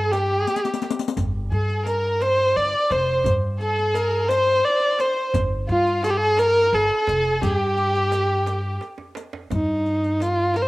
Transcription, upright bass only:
Already playing: G2
1.17 G1
1.52 G2
2.56 G1
2.91 F1
3.26 G2
5.34 G1
5.69 G2
6.73 G1
7.07 F1
7.42 G2
9.51 G2

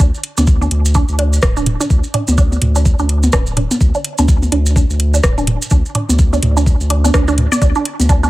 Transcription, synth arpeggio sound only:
0.38 D4
0.61 D4
0.95 D4
1.19 D4
1.57 D4
1.80 D4
2.14 D4
2.38 D4
2.76 D4
3.00 D4
3.33 D4
3.57 D4
3.95 D4
4.19 D4
4.52 D4
4.76 D4
5.14 D4
5.38 D4
5.71 D4
5.95 D4
6.33 D4
6.57 D4
6.90 D4
7.04 D4
7.14 D4
7.28 D4
7.52 D5
7.62 D4
7.76 D4
8.09 D4
8.23 D4

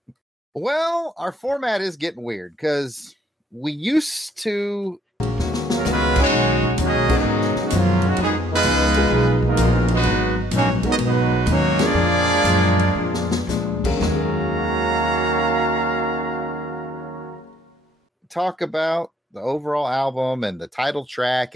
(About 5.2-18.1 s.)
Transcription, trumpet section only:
5.74 F#3 C#4 F4 A#4
5.90 G#3 C#4 F4 B4
6.20 G#3 D#4 F#4 C#5
6.85 C#4 F#4 G#4 D#5
7.16 F#3 C#4 D#4 G#4
7.64 G#3 C#4 F#4
7.77 F#3 A#3 C#4 F4
8.07 G#3 C#4 F#4
8.21 B3 D#4 G#4
8.53 G#3 D#4 F4 B4
9.46 G#3 D#4 F4 A#4
9.93 G#3 D#4 F#4 B4
10.55 A#3 D#4 F#4 C#5
10.89 B3 F#4 G#4 D#5
11.05 G#3 D#4 F#4 B4
11.50 A#3 D#4 F#4 C#5
11.82 A#3 F4 G#4 D5
14.05 F#4 C#5 F5 A#5

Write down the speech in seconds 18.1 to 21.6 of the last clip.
talk about the overall album and the title track.